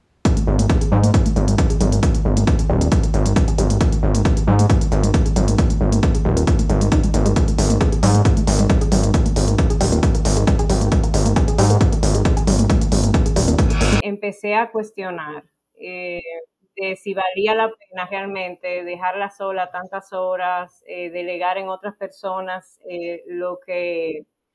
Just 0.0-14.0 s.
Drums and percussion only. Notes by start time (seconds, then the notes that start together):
0.25 kick, closed hi-hat
0.37 closed hi-hat
0.59 closed hi-hat
0.70 kick, closed hi-hat
0.81 closed hi-hat
1.04 closed hi-hat
1.14 kick, closed hi-hat
1.26 closed hi-hat
1.36 closed hi-hat
1.48 closed hi-hat
1.58 kick, closed hi-hat
1.70 closed hi-hat
1.81 closed hi-hat
1.92 closed hi-hat
2.03 kick, closed hi-hat
2.15 closed hi-hat
2.37 closed hi-hat
2.47 kick, closed hi-hat
2.59 closed hi-hat
2.81 closed hi-hat
2.92 kick, closed hi-hat
3.04 closed hi-hat
3.14 closed hi-hat
3.26 closed hi-hat
3.36 kick, closed hi-hat
3.48 closed hi-hat
3.58 closed hi-hat
3.70 closed hi-hat
3.81 kick, closed hi-hat
3.92 closed hi-hat
4.15 closed hi-hat
4.25 kick, closed hi-hat
4.37 closed hi-hat
4.59 closed hi-hat
4.70 kick, closed hi-hat
4.81 closed hi-hat
4.92 closed hi-hat
5.04 closed hi-hat
5.14 kick, closed hi-hat
5.26 closed hi-hat
5.36 closed hi-hat
5.48 closed hi-hat
5.58 kick, closed hi-hat
5.70 closed hi-hat
5.92 closed hi-hat
6.03 kick, closed hi-hat
6.15 closed hi-hat
6.37 closed hi-hat
6.47 kick, closed hi-hat
6.59 closed hi-hat
6.70 closed hi-hat
6.81 closed hi-hat
6.92 kick, closed hi-hat
7.03 closed hi-hat
7.14 closed hi-hat
7.26 closed hi-hat
7.36 kick, closed hi-hat
7.48 closed hi-hat
7.58 open hi-hat
7.70 closed hi-hat
7.81 kick, closed hi-hat
7.92 closed hi-hat
8.03 open hi-hat
8.15 closed hi-hat
8.25 kick, closed hi-hat
8.37 closed hi-hat
8.47 open hi-hat
8.59 closed hi-hat
8.70 kick, closed hi-hat
8.81 closed hi-hat
8.92 open hi-hat
9.04 closed hi-hat
9.14 kick, closed hi-hat
9.26 closed hi-hat
9.36 open hi-hat
9.48 closed hi-hat
9.58 kick, closed hi-hat
9.70 closed hi-hat
9.81 open hi-hat
9.92 closed hi-hat
10.03 kick, closed hi-hat
10.15 closed hi-hat
10.25 open hi-hat
10.37 closed hi-hat
10.47 kick, closed hi-hat
10.59 closed hi-hat
10.70 open hi-hat
10.81 closed hi-hat
10.92 kick, closed hi-hat
11.04 closed hi-hat
11.14 open hi-hat
11.26 closed hi-hat
11.36 kick, closed hi-hat
11.48 closed hi-hat
11.58 open hi-hat
11.70 closed hi-hat
11.81 kick, closed hi-hat
11.93 closed hi-hat
12.03 open hi-hat
12.15 closed hi-hat
12.25 kick, closed hi-hat
12.37 closed hi-hat
12.47 open hi-hat
12.59 closed hi-hat
12.70 kick, closed hi-hat
12.81 closed hi-hat
12.92 open hi-hat
13.04 closed hi-hat
13.14 kick, closed hi-hat
13.26 closed hi-hat
13.36 open hi-hat
13.48 closed hi-hat
13.58 kick, closed hi-hat
13.70 closed hi-hat
13.81 open hi-hat
13.92 closed hi-hat